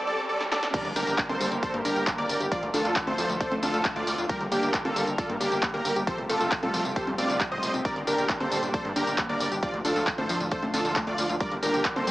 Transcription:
Already playing: riser, swell
0.07 A4 D5
0.29 A4 D5
0.41 snare
0.51 A4 D5, snare
0.63 snare
0.73 D3 G3 A#3 G4 A#4 D5, kick, closed hi-hat, crash, tambourine, impact
0.85 G1, closed hi-hat
0.96 G1 D4 G4 A#4, open hi-hat, tambourine
1.07 G1 D4, closed hi-hat, tambourine
1.18 kick, clap, closed hi-hat, tambourine
1.29 G1 A#3 A4 C5, closed hi-hat, high conga
1.40 G1 G3, open hi-hat, tambourine
1.51 G1, closed hi-hat, tambourine
1.63 A4 C5 D5, kick, closed hi-hat, tambourine
1.74 G2 A#3, closed hi-hat
1.85 G1 D4 G4 A#4, open hi-hat, tambourine
1.96 G1, closed hi-hat, tambourine
2.07 A#3, kick, clap, closed hi-hat, tambourine
2.18 G1 A#3 A#4 D5, closed hi-hat
2.29 G1, open hi-hat, tambourine
2.40 G1 G4, closed hi-hat, tambourine
2.51 F3 A3 F4 A4 D5, kick, closed hi-hat, tambourine
2.63 D2, closed hi-hat
2.74 D2 D4 F4 A4, open hi-hat, tambourine
2.85 D2 D4, closed hi-hat, tambourine
2.96 kick, clap, closed hi-hat, tambourine
3.07 D2 A3 A4 C5, closed hi-hat, high conga
3.18 D2 F3, open hi-hat, tambourine
3.29 D2, closed hi-hat, tambourine
3.40 A4 C5 D5, kick, closed hi-hat, tambourine
3.52 D1 A3, closed hi-hat, high conga
3.63 D2 D4 F4 A4, open hi-hat, tambourine, high conga
3.74 D2, closed hi-hat, tambourine
3.85 A3, kick, clap, closed hi-hat, tambourine
3.96 D2 A3 F4 D5, closed hi-hat
4.07 D2, open hi-hat, tambourine
4.18 D2 F4, tambourine
4.29 G3 A#3 G4 A#4, kick, closed hi-hat, tambourine
4.41 G1, closed hi-hat
4.52 G1 A#3 D4 G4, open hi-hat, tambourine
4.63 G1 D4, closed hi-hat, tambourine
4.74 kick, clap, closed hi-hat, tambourine
4.85 G1 A#3 F4 A4, closed hi-hat, high conga
4.96 G1 G3, open hi-hat, tambourine
5.07 G1, closed hi-hat, tambourine
5.18 F4 A4 D5, kick, closed hi-hat, tambourine
5.29 G2 A#3, closed hi-hat
5.40 G1 A#3 D4 G4, open hi-hat, tambourine
5.52 G1, closed hi-hat, tambourine
5.63 A#3, kick, clap, closed hi-hat, tambourine
5.74 G1 A#3 G4 A#4, closed hi-hat
5.85 G1, open hi-hat, tambourine
5.96 G1 G4, closed hi-hat, tambourine
6.07 C3 F3 A3 F4 A4 C5, kick, closed hi-hat, tambourine
6.18 F1, closed hi-hat
6.29 F1 A3 F4 A4, open hi-hat, tambourine
6.40 F1 A3, closed hi-hat, tambourine
6.52 kick, clap, closed hi-hat, tambourine
6.63 F1 G3 F4 A4, closed hi-hat, high conga
6.74 F1 F3, open hi-hat, tambourine
6.85 F1, tambourine
6.96 G4 A4 C5, kick, closed hi-hat, tambourine
7.07 F2 G3, closed hi-hat, high conga
7.18 F1 C4 F4 D5, open hi-hat, tambourine, high conga
7.29 G1, clap, closed hi-hat, tambourine
7.40 G3, kick, clap, closed hi-hat, tambourine
7.52 F1 C4 C5 D#5, closed hi-hat
7.63 F1, open hi-hat, tambourine
7.74 F1 C4, closed hi-hat, tambourine
7.85 A#2 D3 G3 D4 A#4 D5, kick, closed hi-hat, tambourine
7.96 G1, closed hi-hat
8.07 G1 D4 G4 A#4, open hi-hat, tambourine
8.18 G1 D4, closed hi-hat, tambourine
8.29 kick, clap, closed hi-hat, tambourine
8.40 G1 A#3 A4 C5, closed hi-hat, high conga
8.51 G1 G3, open hi-hat, tambourine
8.63 G1, closed hi-hat, tambourine
8.74 A4 C5 D5, kick, closed hi-hat, tambourine
8.85 G2 A#3, closed hi-hat
8.96 G1 D4 G4 A#4, open hi-hat, tambourine
9.07 G1, closed hi-hat, tambourine
9.18 A#3, kick, clap, closed hi-hat, tambourine
9.29 G1 A#3 A#4 D5, closed hi-hat
9.40 G1, open hi-hat, tambourine
9.52 G1 G4, closed hi-hat, tambourine
9.62 A2 F3 D4 F4 D5, kick, closed hi-hat, tambourine
9.74 D2, closed hi-hat
9.85 D2 D4 F4 A4, open hi-hat, tambourine
9.96 D2 D4, closed hi-hat, tambourine
10.07 kick, clap, closed hi-hat
10.18 D2 A3 A4 C5, closed hi-hat, high conga
10.29 D2 F3, open hi-hat, tambourine
10.40 D2, closed hi-hat, tambourine
10.51 A4 C5 D5, kick, closed hi-hat, tambourine
10.63 D1 A3, closed hi-hat, high conga
10.74 D2 D4 F4 A4, open hi-hat, tambourine, high conga
10.85 D2, closed hi-hat, tambourine
10.96 A3, kick, clap, closed hi-hat, tambourine
11.07 D2 A3 F4 D5, closed hi-hat
11.18 D2, open hi-hat, tambourine
11.29 D2 F4, closed hi-hat, tambourine
11.40 A#2 G3 G4 A#4 D5, kick, closed hi-hat, tambourine
11.52 G1, closed hi-hat
11.62 G1 D4 G4 A#4, open hi-hat, tambourine
11.74 G1 D4, closed hi-hat, tambourine
11.85 kick, clap, closed hi-hat, tambourine
11.96 G1 A#3 A4 C5, closed hi-hat, high conga
12.07 G1 G3, open hi-hat, tambourine

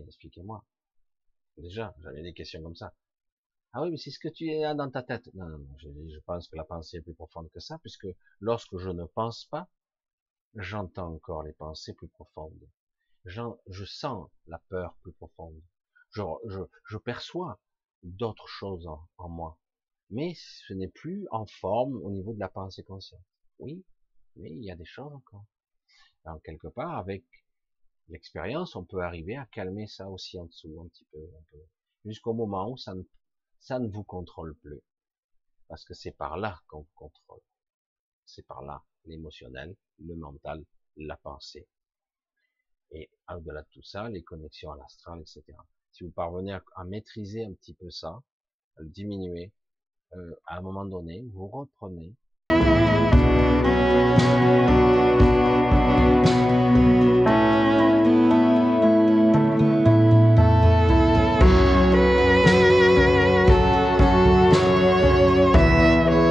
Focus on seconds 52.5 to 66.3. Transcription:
Already playing: E2 E3 G#3 B3 E4 G#4 B4 E5 B5
52.60 A2 E3 E4, floor tom
52.87 G#3
53.12 B2 D4 F#4 B4 C#5, kick, floor tom
53.39 F#4
53.64 F#3 C#4 C#5
53.90 B2 F#4
54.16 B2 C#5, snare
54.42 F#4
54.68 F#3 D4 C#5, floor tom
54.93 D4
55.19 B2 D4, kick, floor tom
55.45 F#4
55.71 F#3 C#5, kick
55.97 F#4, floor tom
56.23 B2 B3 C#5, snare
56.49 F#4
56.75 F#3 C#5, floor tom
57.01 D4
57.26 A2 A3 C#4 E4 A4 E5
57.53 B3
57.78 E4
58.04 B3
58.30 A3 E4
58.56 B3
58.82 A3 E4
59.08 C#4
59.34 A2 A3, high tom
59.59 B3, high tom
59.85 E4, mid tom
60.11 B3, mid tom
60.37 A3 E4 A4, mid tom
60.63 B3, mid tom
60.89 E4, floor tom
61.15 C#4, floor tom
61.41 F#2 F#3 C#4 C#5, kick, floor tom, crash
61.66 F#4
61.92 C#4 A4 B4
62.18 F#2 F#4
62.44 F#2 F#3 F#4 A4, snare
62.70 F#4
62.96 C#4 A4, floor tom
63.22 C#4
63.47 F#2 F#3 A4, kick, floor tom
63.73 F#4
63.99 C#4 A4, kick
64.25 F#4, floor tom
64.51 F#3 A4 C#5, snare
64.76 F#4
65.02 C#4 A4, floor tom
65.28 C#4
65.54 E2 E3 E4 E5, kick, floor tom
65.80 E4
66.05 B3 G#4 C#5

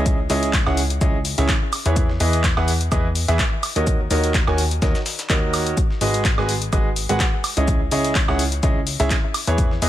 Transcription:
Already playing: C#2 C#3 E4 G#4 C#5 D#5
0.06 kick, closed hi-hat, shaker
0.30 C#2 C#3 E4 G#4 C#5 D#5, open hi-hat, shaker
0.43 closed hi-hat
0.53 kick, snare, clap, closed hi-hat, shaker
0.67 C#2 C#3 E4 G#4 C#5 F#5, snare, high woodblock
0.77 open hi-hat, shaker
0.90 closed hi-hat
1.01 C#2 C#3 E4 G#4 C#5 D#5, kick, closed hi-hat, shaker
1.25 open hi-hat, shaker
1.38 C#2 C#3 E4 G#4 C#5 E5, closed hi-hat
1.49 kick, snare, clap, closed hi-hat, shaker
1.73 open hi-hat, high woodblock, shaker
1.86 E2 E3 E4 G#4 B4 C#5, closed hi-hat
1.96 kick, closed hi-hat, shaker
2.09 snare
2.20 E2 E3 E4 G#4 B4 D#5, open hi-hat, shaker
2.33 closed hi-hat
2.44 kick, snare, clap, closed hi-hat, shaker
2.57 E2 E3 E4 G#4 B4 F#5, snare, high woodblock
2.68 open hi-hat, shaker
2.81 closed hi-hat
2.92 E2 E3 E4 G#4 B4 D#5, kick, closed hi-hat, high woodblock, shaker
3.15 open hi-hat, shaker
3.28 E2 E3 E4 G#4 B4 E5, snare, closed hi-hat
3.39 kick, snare, clap, closed hi-hat, shaker
3.63 open hi-hat, high woodblock, shaker
3.76 D#2 D#3 F#4 A#4 C#5 D#5, closed hi-hat
3.87 kick, closed hi-hat, shaker
4.11 D#2 D#3 F#4 A#4 C#5 D#5, open hi-hat, shaker
4.24 closed hi-hat
4.34 kick, snare, clap, closed hi-hat, shaker
4.47 D#2 D#3 F#4 A#4 C#5 G#5, snare, high woodblock
4.58 open hi-hat, shaker
4.71 closed hi-hat
4.82 D#2 D#3 F#4 A#4 C#5 D#5, kick, snare, closed hi-hat, shaker
4.95 snare, shaker
5.06 snare, open hi-hat, shaker
5.19 snare, closed hi-hat, shaker
5.30 D#2 D#3 F#4 A#4 C#5 D#5, kick, snare, clap, closed hi-hat, shaker
5.54 snare, open hi-hat, high woodblock, shaker
5.67 closed hi-hat
5.77 kick, closed hi-hat, shaker
5.90 snare
6.01 G#1 G#3 F#4 G#4 B4 D#5, open hi-hat, shaker
6.14 closed hi-hat
6.25 kick, snare, clap, closed hi-hat, shaker
6.38 G#1 G#3 F#4 G#4 B4 G#5, snare, high woodblock
6.49 open hi-hat, shaker
6.62 closed hi-hat
6.73 G#1 G#3 F#4 G#4 B4 D#5, kick, closed hi-hat, high woodblock, shaker
6.96 open hi-hat, shaker
7.09 G#1 G#3 F#4 G#4 B4 F#5, snare, closed hi-hat
7.20 kick, snare, clap, closed hi-hat, shaker
7.44 open hi-hat, high woodblock, shaker
7.57 C#2 C#3 E4 G#4 C#5 D#5, closed hi-hat
7.68 kick, closed hi-hat, shaker
7.91 C#2 C#3 E4 G#4 C#5 D#5, open hi-hat, shaker
8.04 closed hi-hat
8.15 kick, snare, clap, closed hi-hat, shaker
8.28 C#2 C#3 E4 G#4 C#5 F#5, snare, high woodblock
8.39 open hi-hat, shaker
8.52 closed hi-hat
8.63 C#2 C#3 E4 G#4 C#5 D#5, kick, closed hi-hat, shaker
8.87 open hi-hat, shaker
9.00 C#2 C#3 E4 G#4 C#5 E5, closed hi-hat
9.10 kick, snare, clap, closed hi-hat, shaker
9.34 open hi-hat, high woodblock, shaker
9.47 E2 E3 E4 G#4 B4 C#5, closed hi-hat
9.58 kick, closed hi-hat, shaker
9.71 snare
9.82 E2 E3 E4 G#4 B4 D#5, open hi-hat, shaker

